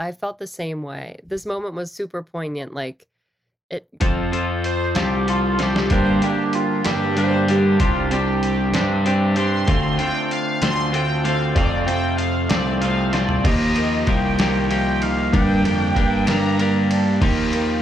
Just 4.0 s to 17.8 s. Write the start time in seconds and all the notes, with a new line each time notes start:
4.01 F2 F3 C4 F4 A4, kick, closed hi-hat
4.32 F3 C4 F4 A4, closed hi-hat
4.64 C5 G6, closed hi-hat
4.95 C2 F3 C4 F4 G4 A4 D6, snare, closed hi-hat
5.27 F3 C4 F4 A4 C6, closed hi-hat
5.58 F3 C4 F4 A4, snare, closed hi-hat
5.63 G4 D6
5.76 snare
5.90 G2 D3 G3 A#3 D4 G4 C5 G6, kick, closed hi-hat
6.22 G2 D3 G3 A#3 D4 G4 D6, closed hi-hat
6.53 F4 C6, closed hi-hat
6.85 G2 D3 G3 A#3 D4 G4 D6, snare, closed hi-hat
7.16 G2 D3 G3 A#3 D4 G4 C5 G6, closed hi-hat
7.48 G2 D3 G3 A#3 D4 G4 D6, closed hi-hat
7.79 C2 C3 G3 C4 D4 F4 G4 C6, kick, closed hi-hat
8.11 C3 G3 C4 D4 G4 D6, closed hi-hat
8.43 G4 D6, closed hi-hat
8.73 G2 C3 G3 C4 D4 G4, snare, closed hi-hat
9.05 C3 G3 C4 D4 G4, closed hi-hat
9.36 C3 G3 C4 D4 G4 C6 G7, closed hi-hat
9.67 D2 D3 A3 C4 F4, kick, closed hi-hat
9.98 D3 A3 C4 F4 G5 D7, closed hi-hat
10.31 F5 C7, closed hi-hat
10.62 D2 D3 A3 C4 F4 C6 G7, snare, closed hi-hat
10.93 D3 A3 C4 F4 G5 D7, closed hi-hat
11.24 D3 A3 C4 F4 F5 C7, closed hi-hat
11.55 F2 C3 F3 A3 C4 F4 D5 A6, kick, closed hi-hat
11.86 F2 C3 F3 A3 C4 F4 G5 D7, closed hi-hat
12.17 F5 C7, closed hi-hat
12.49 C2 F2 C3 F3 A3 C4 F4 D5 A6, snare, closed hi-hat
12.81 F2 C3 F3 A3 C4 F4 F5 C7, closed hi-hat
13.13 F2 C3 F3 A3 C4 F4 D5 A6, snare, closed hi-hat
13.29 floor tom
13.44 D#2 D#3 F3 A#3 D#4 G4 D#5 A#6, kick, crash, ride
13.75 A#3 D#4 G4, ride
14.07 C2 F3 A#3 D#4 G4 G5 D7, kick, ride
14.39 D#3 F3 A#3 D#4 G4, snare, ride
14.69 F3 A#3 D#4 G4 G5 D7, ride
15.02 D#4 F5 C7, ride
15.33 G2 D3 G3 A#3 D4 G4 G5 D7, kick, ride
15.63 F2 G3 A#3 D4 G4, ride
15.95 G2 G3 A#3 D4 G4, kick, ride
16.26 G2 D3 G3 A#3 D4 G4 A#5 F7, snare, ride
16.58 G3 A#3 D4 G4, ride
16.90 D4, ride
17.21 D#2 D#3 F3 A#3 D#4 G4, kick, crash
17.52 A#3 D#4 G4, ride